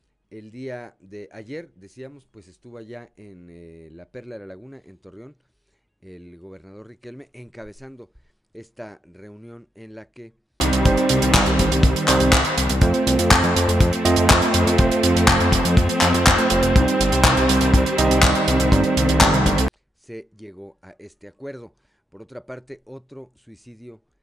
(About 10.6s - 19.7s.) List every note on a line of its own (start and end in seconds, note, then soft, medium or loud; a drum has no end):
10.60 10.72 C2 medium
10.60 12.78 D#3 medium
10.60 10.82 G3 loud
10.60 12.78 G3 medium
10.60 10.82 C4 medium
10.60 12.78 C4 medium
10.60 10.82 D#4 medium
10.60 10.82 D#5 loud
10.60 closed hi-hat loud
10.73 10.84 C2 medium
10.73 closed hi-hat medium
10.85 10.96 G1 loud
10.85 12.05 G3 medium
10.85 12.05 C4 medium
10.85 12.05 D#4 medium
10.85 12.05 C5 loud
10.85 kick loud
10.85 closed hi-hat medium
10.97 closed hi-hat soft
11.09 11.21 C2 medium
11.09 closed hi-hat loud
11.22 11.33 C2 medium
11.22 closed hi-hat medium
11.34 11.45 G1 loud
11.34 kick loud
11.34 clap loud
11.34 closed hi-hat medium
11.46 11.58 C2 medium
11.46 closed hi-hat soft
11.59 11.70 G1 loud
11.59 kick medium
11.59 closed hi-hat loud
11.71 11.82 C2 medium
11.71 closed hi-hat medium
11.83 11.94 C2 loud
11.83 kick loud
11.83 closed hi-hat medium
11.96 closed hi-hat soft
12.08 12.19 C2 loud
12.08 12.35 G3 medium
12.08 12.35 C4 medium
12.08 12.35 D#4 medium
12.08 12.35 C5 loud
12.08 clap medium
12.08 closed hi-hat loud
12.20 12.32 C2 medium
12.20 closed hi-hat medium
12.32 12.44 C2 loud
12.32 kick loud
12.32 clap loud
12.32 closed hi-hat medium
12.45 closed hi-hat soft
12.57 12.68 C2 loud
12.57 closed hi-hat loud
12.69 12.81 C2 medium
12.69 closed hi-hat medium
12.81 12.93 F2 loud
12.81 16.72 F3 medium
12.81 14.02 A3 medium
12.81 16.72 A3 medium
12.81 19.68 C4 medium
12.81 14.02 C4 medium
12.81 14.02 F4 medium
12.81 14.02 C5 loud
12.81 kick loud
12.81 closed hi-hat medium
12.94 closed hi-hat soft
13.07 13.18 C2 medium
13.07 closed hi-hat medium
13.19 13.30 F2 medium
13.19 closed hi-hat medium
13.31 13.42 F2 loud
13.31 kick loud
13.31 clap loud
13.31 closed hi-hat medium
13.44 13.54 F2 medium
13.44 closed hi-hat soft
13.56 13.67 F2 loud
13.56 closed hi-hat medium
13.68 13.79 F2 medium
13.68 closed hi-hat medium
13.80 13.91 F2 loud
13.80 kick loud
13.80 closed hi-hat medium
13.93 closed hi-hat soft
14.05 14.16 F2 medium
14.05 14.76 A3 loud
14.05 14.76 C4 medium
14.05 14.76 F4 medium
14.05 14.76 D#5 loud
14.05 closed hi-hat loud
14.16 14.28 F2 medium
14.16 closed hi-hat medium
14.30 14.41 F2 loud
14.30 kick loud
14.30 clap loud
14.30 closed hi-hat medium
14.42 closed hi-hat soft
14.54 14.65 F2 medium
14.54 closed hi-hat loud
14.67 14.77 F2 medium
14.67 closed hi-hat medium
14.78 14.90 F1 loud
14.78 15.99 A3 medium
14.78 15.99 C4 medium
14.78 15.99 F4 medium
14.78 15.99 C5 loud
14.78 kick loud
14.78 closed hi-hat medium
14.91 closed hi-hat soft
15.03 15.14 F2 medium
15.03 closed hi-hat loud
15.16 15.27 F2 medium
15.16 closed hi-hat medium
15.27 15.39 F1 loud
15.27 kick loud
15.27 clap loud
15.27 closed hi-hat medium
15.40 15.51 F2 medium
15.40 closed hi-hat soft
15.52 15.63 F1 medium
15.52 kick medium
15.52 closed hi-hat loud
15.65 15.76 F2 medium
15.65 closed hi-hat medium
15.77 15.88 F2 loud
15.77 kick loud
15.77 closed hi-hat medium
15.89 closed hi-hat soft
16.01 16.13 F2 medium
16.01 clap medium
16.01 closed hi-hat loud
16.14 16.25 F2 medium
16.14 closed hi-hat medium
16.26 16.38 F1 loud
16.26 kick loud
16.26 clap loud
16.26 closed hi-hat medium
16.38 16.48 A3 medium
16.38 16.48 C4 medium
16.38 16.48 F4 medium
16.38 16.48 C5 medium
16.38 closed hi-hat soft
16.50 16.62 F1 loud
16.50 16.73 A3 medium
16.50 16.73 C4 medium
16.50 16.72 F4 medium
16.50 16.72 C5 medium
16.50 closed hi-hat loud
16.63 16.74 F1 medium
16.63 closed hi-hat medium
16.75 16.87 C2 loud
16.75 19.68 D#3 medium
16.75 18.70 G3 medium
16.75 17.95 G3 medium
16.75 17.95 C4 medium
16.75 17.95 D#4 medium
16.75 17.95 C5 loud
16.75 kick loud
16.75 closed hi-hat medium
16.88 closed hi-hat soft
17.00 17.11 G1 medium
17.00 closed hi-hat medium
17.12 17.23 C2 medium
17.12 closed hi-hat medium
17.24 17.35 C2 loud
17.24 kick loud
17.24 clap loud
17.24 closed hi-hat medium
17.37 17.48 C2 medium
17.37 closed hi-hat soft
17.49 17.60 C2 loud
17.49 closed hi-hat loud
17.61 17.72 C2 medium
17.61 closed hi-hat medium
17.74 17.85 C2 loud
17.74 kick loud
17.74 closed hi-hat medium
17.86 closed hi-hat soft
17.98 18.09 C2 loud
17.98 18.69 G3 loud
17.98 18.69 C4 medium
17.98 18.69 D#4 medium
17.98 18.69 D#5 loud
17.98 closed hi-hat loud
18.11 18.22 C2 medium
18.11 closed hi-hat medium
18.23 18.34 C2 loud
18.23 kick loud
18.23 clap loud
18.23 closed hi-hat medium
18.35 closed hi-hat soft
18.48 18.59 C2 loud
18.48 closed hi-hat loud
18.60 18.71 C2 medium
18.60 closed hi-hat medium
18.72 18.83 G1 loud
18.72 19.68 G3 medium
18.72 19.68 A3 medium
18.72 19.68 C4 medium
18.72 19.68 D#4 medium
18.72 19.68 C5 loud
18.72 kick loud
18.72 closed hi-hat medium
18.84 closed hi-hat soft
18.97 19.08 C2 medium
18.97 closed hi-hat medium
19.09 19.20 C2 medium
19.09 closed hi-hat medium
19.21 19.32 G1 loud
19.21 kick loud
19.21 clap loud
19.21 closed hi-hat medium
19.34 19.45 C2 medium
19.34 closed hi-hat soft
19.46 19.57 G1 loud
19.46 kick medium
19.46 closed hi-hat medium
19.58 19.68 C2 medium
19.58 closed hi-hat medium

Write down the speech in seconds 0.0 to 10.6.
el día de ayer, decíamos, pues estuvo allá en eh, la Perla de la Laguna, en Torreón, el gobernador Riquelme, encabezando esta reunión en la que